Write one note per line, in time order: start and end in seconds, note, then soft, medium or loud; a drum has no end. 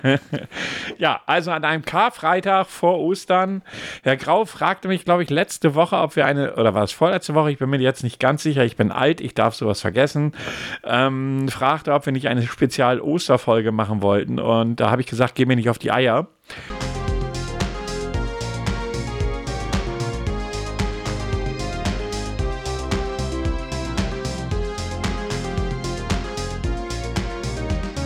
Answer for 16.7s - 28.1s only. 16.70 18.12 G#3 medium
16.70 16.86 G#4 loud
16.70 18.10 C5 medium
16.70 20.22 F5 medium
16.70 18.12 C6 medium
16.81 16.92 F1 medium
16.81 17.18 F3 loud
16.81 17.18 C4 medium
16.81 17.18 F4 medium
16.81 17.18 G#4 medium
16.81 17.18 C5 loud
16.81 clap medium
16.81 open hi-hat loud
16.81 high tom medium
16.95 17.06 F1 medium
16.95 17.26 G4 medium
16.95 closed hi-hat medium
17.08 17.19 F1 loud
17.08 kick loud
17.08 closed hi-hat medium
17.21 17.45 F3 medium
17.21 17.45 C4 medium
17.21 17.45 F4 medium
17.21 17.45 G#4 medium
17.21 17.45 C5 medium
17.21 closed hi-hat soft
17.21 high tom medium
17.34 17.45 F1 medium
17.34 17.66 F4 loud
17.34 open hi-hat loud
17.48 17.59 D#1 medium
17.48 17.71 F3 medium
17.48 17.71 C4 medium
17.48 17.71 F4 medium
17.48 17.71 G#4 medium
17.48 17.71 A#4 loud
17.48 closed hi-hat medium
17.61 17.72 F1 loud
17.61 kick loud
17.61 snare loud
17.61 clap medium
17.61 closed hi-hat medium
17.74 17.84 F3 medium
17.74 17.84 C4 medium
17.74 17.84 F4 medium
17.74 17.84 G#4 medium
17.74 18.06 G#4 medium
17.74 17.84 C5 medium
17.74 closed hi-hat soft
17.88 17.98 F1 medium
17.88 18.10 C4 loud
17.88 18.10 F4 medium
17.88 18.10 G#4 medium
17.88 18.10 C5 loud
17.88 open hi-hat loud
18.01 18.12 F1 medium
18.01 closed hi-hat medium
18.14 18.25 A#1 loud
18.14 18.34 A#2 medium
18.14 18.34 A#3 medium
18.14 18.34 C#4 medium
18.14 18.34 F4 medium
18.14 18.56 A#4 loud
18.14 18.34 A#4 loud
18.14 20.24 A#4 medium
18.14 20.24 C#5 medium
18.14 20.24 C#6 medium
18.14 kick loud
18.14 closed hi-hat soft
18.27 closed hi-hat soft
18.41 18.52 A#1 loud
18.41 open hi-hat loud
18.54 18.65 A#1 medium
18.54 18.91 A#2 medium
18.54 18.91 A#3 medium
18.54 18.91 C#4 medium
18.54 18.91 F4 medium
18.54 18.91 A#4 loud
18.54 closed hi-hat medium
18.67 18.78 A#1 loud
18.67 18.99 A#4 loud
18.67 kick loud
18.67 snare loud
18.67 clap medium
18.67 closed hi-hat soft
18.81 closed hi-hat soft
18.94 19.05 A#1 loud
18.94 19.30 A#2 loud
18.94 19.30 A#3 medium
18.94 19.30 C#4 medium
18.94 19.30 F4 medium
18.94 19.30 A#4 loud
18.94 open hi-hat loud
18.94 high tom medium
19.07 19.18 A#1 medium
19.07 19.38 G#4 medium
19.07 closed hi-hat medium
19.20 19.31 A#1 loud
19.20 kick loud
19.20 closed hi-hat soft
19.34 19.57 A#2 medium
19.34 19.57 A#3 medium
19.34 19.57 C#4 medium
19.34 19.57 F4 medium
19.34 19.57 A#4 medium
19.34 closed hi-hat soft
19.47 19.58 A#1 medium
19.47 19.78 G4 loud
19.47 open hi-hat loud
19.47 high tom medium
19.60 19.71 G#1 medium
19.60 19.84 A#2 medium
19.60 19.84 A#3 medium
19.60 19.84 C#4 medium
19.60 19.84 F4 medium
19.60 19.84 C#5 medium
19.60 closed hi-hat medium
19.74 19.84 A#1 loud
19.74 kick loud
19.74 snare loud
19.74 clap medium
19.74 closed hi-hat medium
19.87 19.97 A#2 loud
19.87 19.97 A#3 medium
19.87 19.97 C#4 medium
19.87 19.97 F4 medium
19.87 20.18 F4 loud
19.87 19.97 A#4 loud
19.87 closed hi-hat soft
19.87 high tom medium
20.00 20.11 A#2 loud
20.00 20.23 A#3 loud
20.00 20.23 C#4 loud
20.00 20.23 F4 loud
20.00 20.23 A#4 loud
20.00 open hi-hat loud
20.00 high tom medium
20.13 20.24 A#1 medium
20.13 closed hi-hat soft
20.27 20.38 G#1 loud
20.27 20.46 G#2 medium
20.27 20.46 G#3 medium
20.27 20.46 C4 medium
20.27 20.46 D#4 medium
20.27 20.46 G#4 loud
20.27 20.68 G#4 loud
20.27 26.60 C5 medium
20.27 22.37 D#5 medium
20.27 22.37 C6 medium
20.27 22.37 D#6 medium
20.27 kick loud
20.27 closed hi-hat soft
20.40 closed hi-hat soft
20.53 20.64 G#1 loud
20.53 open hi-hat loud
20.66 20.77 G#1 medium
20.66 21.03 G#2 medium
20.66 21.03 G#3 medium
20.66 21.03 C4 medium
20.66 21.03 D#4 medium
20.66 21.03 G#4 medium
20.66 closed hi-hat medium
20.80 20.91 G#1 loud
20.80 21.11 G#4 loud
20.80 kick loud
20.80 snare loud
20.80 clap medium
20.80 closed hi-hat soft
20.93 closed hi-hat soft
21.06 21.17 G#1 medium
21.06 21.43 G#2 loud
21.06 21.43 G#3 medium
21.06 21.43 C4 loud
21.06 21.43 D#4 medium
21.06 21.43 G#4 loud
21.06 clap medium
21.06 open hi-hat loud
21.06 high tom medium
21.20 21.30 G#1 medium
21.20 21.51 G4 loud
21.20 closed hi-hat medium
21.33 21.44 G#1 loud
21.33 kick loud
21.33 closed hi-hat soft
21.46 21.69 G#2 medium
21.46 21.69 G#3 medium
21.46 21.69 C4 medium
21.46 21.69 D#4 medium
21.46 21.69 G#4 medium
21.46 closed hi-hat soft
21.46 high tom medium
21.59 21.70 G#1 medium
21.59 21.91 F4 loud
21.59 open hi-hat loud
21.73 21.84 D#1 medium
21.73 21.96 G#2 medium
21.73 21.96 G#3 medium
21.73 21.96 C4 medium
21.73 21.96 D#4 medium
21.73 21.96 F4 loud
21.73 closed hi-hat soft
21.86 21.97 G#1 loud
21.86 kick loud
21.86 snare loud
21.86 clap medium
21.86 closed hi-hat medium
21.99 22.09 G#2 medium
21.99 22.09 G#3 medium
21.99 22.09 C4 medium
21.99 22.09 D#4 medium
21.99 22.09 G#4 medium
21.99 22.31 G#4 medium
21.99 closed hi-hat soft
22.12 22.23 G#1 medium
22.12 22.35 G#3 medium
22.12 22.35 C4 medium
22.12 22.35 D#4 medium
22.12 22.35 G#4 loud
22.12 open hi-hat loud
22.26 22.37 G#1 medium
22.26 closed hi-hat medium
22.39 22.50 C2 medium
22.39 22.59 C3 medium
22.39 22.59 C4 medium
22.39 22.59 E4 medium
22.39 22.81 G4 loud
22.39 22.59 G4 medium
22.39 22.59 C5 loud
22.39 24.49 E5 medium
22.39 24.49 G5 medium
22.39 24.49 E6 medium
22.39 kick loud
22.39 closed hi-hat medium
22.52 closed hi-hat soft
22.66 22.76 C2 loud
22.66 open hi-hat loud
22.79 22.90 C2 medium
22.79 23.15 C3 medium
22.79 23.15 C4 medium
22.79 23.15 E4 medium
22.79 23.15 G4 medium
22.79 23.15 C5 loud
22.79 closed hi-hat medium
22.92 23.03 C2 loud
22.92 23.23 G4 medium
22.92 kick loud
22.92 snare loud
22.92 clap medium
22.92 closed hi-hat medium
23.05 closed hi-hat soft
23.19 23.30 C2 medium
23.19 23.55 C3 loud
23.19 23.55 C4 medium
23.19 23.55 E4 loud
23.19 23.55 G4 loud
23.19 23.55 C5 loud
23.19 open hi-hat loud
23.19 high tom medium
23.32 23.43 C2 medium
23.32 23.63 E4 medium
23.32 closed hi-hat medium
23.45 23.56 C2 loud
23.45 kick loud
23.45 closed hi-hat medium
23.58 23.82 C3 medium
23.58 23.82 C4 medium
23.58 23.82 E4 medium
23.58 23.82 G4 medium
23.58 23.82 C5 medium
23.58 closed hi-hat soft
23.72 23.83 C2 loud
23.72 24.03 E4 loud
23.72 open hi-hat loud
23.72 high tom medium
23.85 23.96 A#1 medium
23.85 24.08 C3 loud
23.85 24.08 C4 medium
23.85 24.08 E4 medium
23.85 24.08 G4 medium
23.85 24.08 A#4 loud
23.85 closed hi-hat medium
23.98 24.09 C2 loud
23.98 kick loud
23.98 snare loud
23.98 clap medium
23.98 closed hi-hat medium
24.11 24.22 C3 medium
24.11 24.22 C4 medium
24.11 24.22 E4 medium
24.11 24.43 G4 medium
24.11 24.22 G4 medium
24.11 24.22 C5 medium
24.11 closed hi-hat soft
24.11 high tom medium
24.25 24.36 C2 medium
24.25 24.47 F3 medium
24.25 24.47 C4 medium
24.25 24.47 E4 medium
24.25 24.47 G4 medium
24.25 24.47 C5 loud
24.25 open hi-hat loud
24.25 high tom medium
24.38 24.49 C2 medium
24.38 closed hi-hat medium
24.51 24.62 F1 loud
24.51 24.71 F3 medium
24.51 26.62 G#3 medium
24.51 24.71 C4 medium
24.51 24.71 F4 medium
24.51 24.93 G#4 loud
24.51 24.71 G#4 medium
24.51 24.71 C5 loud
24.51 27.67 F5 medium
24.51 26.62 C6 medium
24.51 kick loud
24.51 closed hi-hat medium
24.65 closed hi-hat soft
24.78 24.89 F1 loud
24.78 open hi-hat loud
24.91 25.02 F1 medium
24.91 25.28 F3 medium
24.91 25.28 C4 medium
24.91 25.28 F4 medium
24.91 25.28 G#4 medium
24.91 25.28 C5 loud
24.91 closed hi-hat medium
25.04 25.15 F1 loud
25.04 25.36 G#4 loud
25.04 kick loud
25.04 snare loud
25.04 clap medium
25.04 closed hi-hat medium
25.18 closed hi-hat soft
25.31 25.42 F1 medium
25.31 25.68 F3 loud
25.31 25.68 C4 medium
25.31 25.68 F4 loud
25.31 25.68 G#4 medium
25.31 25.68 C5 loud
25.31 clap medium
25.31 open hi-hat loud
25.31 high tom medium
25.44 25.55 F1 medium
25.44 25.76 G4 loud
25.44 closed hi-hat medium
25.58 25.68 F1 loud
25.58 kick loud
25.58 closed hi-hat medium
25.71 25.94 F3 medium
25.71 25.94 C4 medium
25.71 25.94 F4 medium
25.71 25.94 G#4 medium
25.71 25.94 C5 medium
25.71 closed hi-hat soft
25.71 high tom medium
25.84 25.95 F1 loud
25.84 26.15 F4 loud
25.84 open hi-hat loud
25.97 26.08 D#1 medium
25.97 26.21 F3 loud
25.97 26.21 C4 medium
25.97 26.21 F4 medium
25.97 26.21 G#4 medium
25.97 26.21 A#4 loud
25.97 closed hi-hat medium
26.11 26.22 F1 loud
26.11 kick loud
26.11 snare loud
26.11 clap medium
26.11 closed hi-hat medium
26.24 26.34 F3 medium
26.24 26.34 C4 medium
26.24 26.34 F4 medium
26.24 26.55 G#4 loud
26.24 26.34 G#4 medium
26.24 26.34 C5 medium
26.24 closed hi-hat soft
26.37 26.48 F1 medium
26.37 26.60 C4 loud
26.37 26.60 F4 medium
26.37 26.60 G#4 medium
26.37 26.60 C5 loud
26.37 open hi-hat loud
26.51 26.61 F1 medium
26.51 closed hi-hat medium
26.64 26.75 A#1 loud
26.64 26.84 A#2 medium
26.64 26.84 A#3 medium
26.64 26.84 C#4 medium
26.64 26.84 F4 medium
26.64 27.05 F4 loud
26.64 28.05 A#4 medium
26.64 26.84 A#4 loud
26.64 27.69 C#5 medium
26.64 27.69 C#6 medium
26.64 kick loud
26.64 closed hi-hat medium
26.77 closed hi-hat soft
26.90 27.01 A#1 loud
26.90 open hi-hat loud
27.04 27.15 A#1 medium
27.04 27.40 A#2 medium
27.04 27.40 A#3 medium
27.04 27.40 C#4 medium
27.04 27.40 F4 medium
27.04 27.40 A#4 loud
27.04 closed hi-hat medium
27.17 27.28 A#1 loud
27.17 27.48 F4 medium
27.17 kick loud
27.17 snare loud
27.17 clap medium
27.17 closed hi-hat medium
27.30 closed hi-hat soft
27.43 27.54 A#1 medium
27.43 27.80 G3 loud
27.43 27.80 A#3 loud
27.43 27.80 D#4 loud
27.43 27.80 G4 loud
27.43 open hi-hat loud
27.43 high tom medium
27.57 27.68 A#1 medium
27.57 27.88 D#4 loud
27.57 closed hi-hat medium
27.70 27.81 D#2 loud
27.70 28.05 D#5 medium
27.70 28.05 G5 medium
27.70 28.05 D#6 medium
27.70 kick loud
27.70 snare medium
27.70 closed hi-hat medium
27.83 28.05 G3 medium
27.83 28.05 A#3 medium
27.83 28.05 D#4 medium
27.83 28.05 G4 medium
27.83 snare medium
27.83 closed hi-hat soft
27.96 28.05 D#2 medium
27.96 28.05 C#4 loud
27.96 open hi-hat loud
27.96 high tom medium